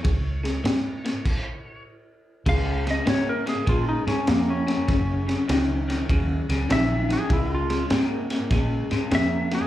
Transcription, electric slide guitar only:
0.00 1.82 C#5 medium
2.49 2.87 F5 medium
2.91 3.08 D#5 medium
3.10 3.28 C#5 medium
3.29 3.48 A#4 medium
3.49 3.68 G#4 medium
3.69 3.88 F4 medium
3.89 4.08 D#4 medium
4.08 4.27 C#4 medium
4.28 4.48 A#3 medium
4.50 6.26 C#4 medium
6.72 7.10 E5 medium
7.13 7.31 G#4 medium
7.33 7.51 E4 medium
7.55 7.85 F4 medium
9.15 9.52 E5 loud
9.55 9.67 G#4 medium

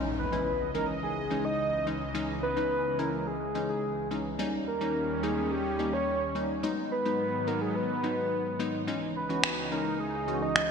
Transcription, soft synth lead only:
0.18 0.71 B4 medium
0.75 0.87 A#4 medium
1.03 1.46 G#4 loud
1.45 1.87 D#5 loud
2.43 3.00 B4 loud
2.99 3.28 A#4 loud
3.27 3.68 G#4 loud
3.69 4.08 G#4 medium
4.67 5.25 A#4 medium
5.23 5.53 G#4 medium
5.51 5.95 G4 loud
5.93 6.35 C#5 loud
6.91 7.49 B4 loud
7.47 7.63 A#4 loud
7.61 7.77 G#4 medium
7.75 8.60 B4 loud
9.16 9.73 B4 medium
9.72 10.01 A#4 medium
10.00 10.43 G#4 loud
10.42 10.71 D#5 loud

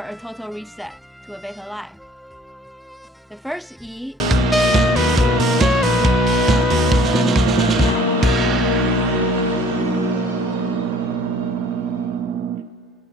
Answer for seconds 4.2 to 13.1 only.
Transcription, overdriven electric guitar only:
4.20 4.30 E3 medium
4.20 4.31 G#3 medium
4.20 4.31 B3 medium
4.20 4.31 D#4 medium
4.31 4.64 B2 medium
4.31 4.64 F#3 medium
4.31 4.64 A#3 medium
4.31 4.63 D#4 medium
4.64 4.96 F#3 soft
4.64 4.97 A#3 soft
4.64 4.97 D#4 medium
4.96 5.29 B2 medium
4.96 5.30 F#3 medium
4.96 5.28 A#3 medium
4.96 5.27 D#4 medium
5.28 5.61 F#3 soft
5.28 5.62 A#3 medium
5.28 5.61 D#4 medium
5.61 5.82 B2 medium
5.61 5.83 F#3 medium
5.61 5.84 A#3 medium
5.61 5.84 D#4 medium
5.83 6.03 B2 medium
5.83 6.04 F#3 medium
5.83 6.06 A#3 medium
5.83 6.04 D#4 medium
6.04 6.37 B2 medium
6.04 6.38 F#3 medium
6.04 6.36 D#4 medium
6.37 6.69 F#3 medium
6.37 6.70 D#4 medium
6.70 7.03 B2 medium
6.70 7.03 F#3 medium
6.70 7.01 D#4 medium
7.03 7.36 F#3 soft
7.03 7.35 D#4 medium
7.36 7.57 B2 medium
7.36 7.57 F#3 medium
7.36 7.58 A#3 medium
7.36 7.59 D#4 medium
7.58 7.77 B2 medium
7.58 7.80 F#3 medium
7.58 7.80 A#3 medium
7.58 7.81 D#4 medium
7.79 8.22 B2 medium
7.79 8.24 F#3 medium
7.79 8.26 A#3 medium
7.84 8.27 D#4 medium
8.23 12.55 B2 medium
8.23 12.56 F#3 loud
8.23 12.58 A#3 medium
8.28 12.60 D#4 medium

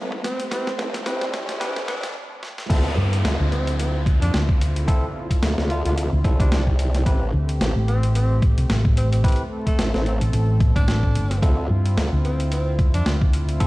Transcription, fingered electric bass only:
2.97 3.23 G2 loud
3.40 4.19 D2 medium
4.22 4.32 F2 medium
4.34 4.86 D2 loud
6.13 6.23 D2 medium
7.34 7.59 D2 loud
7.76 8.55 A1 medium
8.58 8.68 C2 medium
8.69 9.22 A1 loud
10.21 10.32 A1 loud
10.33 10.74 A1 loud
10.76 11.13 A1 medium
11.15 11.41 G1 medium
11.70 11.95 G2 medium
12.13 12.92 D2 loud
12.94 13.04 F2 medium
13.06 13.59 D2 loud

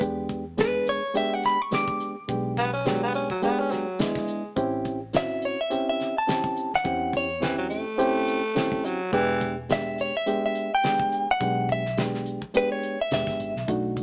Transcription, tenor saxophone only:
2.58 2.72 B3 medium
2.73 2.88 C#4 medium
2.87 3.01 F#3 medium
3.03 3.14 B3 medium
3.15 3.29 C#4 medium
3.31 3.42 F#3 medium
3.44 3.61 B3 medium
3.60 3.73 C#4 medium
3.71 4.02 F#3 medium
4.00 4.55 G#3 medium
7.42 7.57 E3 medium
7.58 7.69 F#3 medium
7.70 8.87 A3 medium
8.85 9.12 F#3 medium
9.13 9.56 E3 loud

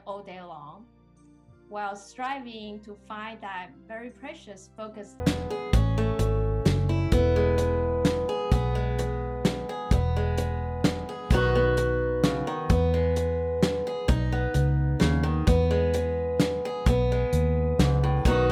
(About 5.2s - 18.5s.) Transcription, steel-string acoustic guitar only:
5.20 5.71 G#3 medium
5.20 5.73 B3 medium
5.26 5.68 B2 medium
5.50 5.71 G#4 medium
5.73 6.15 A2 medium
5.73 7.10 C#4 medium
5.98 7.10 A3 medium
6.19 6.61 E3 medium
6.65 7.08 E2 medium
6.89 8.28 E4 medium
7.12 7.54 E2 medium
7.12 8.52 B3 medium
7.36 8.75 G#3 medium
7.58 8.00 E3 medium
8.05 8.47 B2 medium
8.29 9.69 G#4 medium
8.52 8.94 E2 medium
8.52 9.93 B3 medium
8.75 9.88 G#3 medium
8.99 9.41 E3 medium
9.46 9.87 B2 medium
9.69 9.89 G#4 medium
9.92 10.34 E2 medium
9.92 11.33 B3 medium
10.17 11.29 G#3 medium
10.38 10.80 E3 medium
10.85 11.26 B2 medium
11.09 11.28 G#4 medium
11.32 11.73 B2 medium
11.32 11.77 D#3 medium
11.32 11.55 B3 medium
11.32 12.69 D#4 medium
11.32 12.69 F#4 medium
11.55 12.71 B3 medium
11.78 12.19 D#3 medium
12.24 12.47 C#3 medium
12.47 12.70 D#3 medium
12.70 13.12 E2 medium
12.70 14.08 B3 medium
12.94 14.06 G#3 medium
13.17 13.58 E3 medium
13.63 14.05 B2 medium
13.87 14.07 G#4 medium
14.08 14.50 B2 medium
14.08 15.45 D#4 medium
14.32 15.48 B3 medium
14.54 14.96 D#3 medium
15.00 15.24 C#3 medium
15.23 15.47 D#3 medium
15.47 15.89 E2 medium
15.47 16.88 B3 medium
15.71 16.84 G#3 medium
15.94 16.36 E3 medium
16.41 16.82 B2 medium
16.65 16.85 G#4 medium
16.87 17.29 E2 medium
16.87 18.27 B3 medium
17.12 18.24 G#3 medium
17.80 18.03 G#2 medium
18.04 18.25 A2 medium
18.26 18.51 B2 medium
18.26 18.51 D#3 medium
18.26 18.48 B3 medium
18.26 18.51 D#4 medium
18.26 18.51 F#4 medium

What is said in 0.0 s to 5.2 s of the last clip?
all day long, while striving to find that very precious focused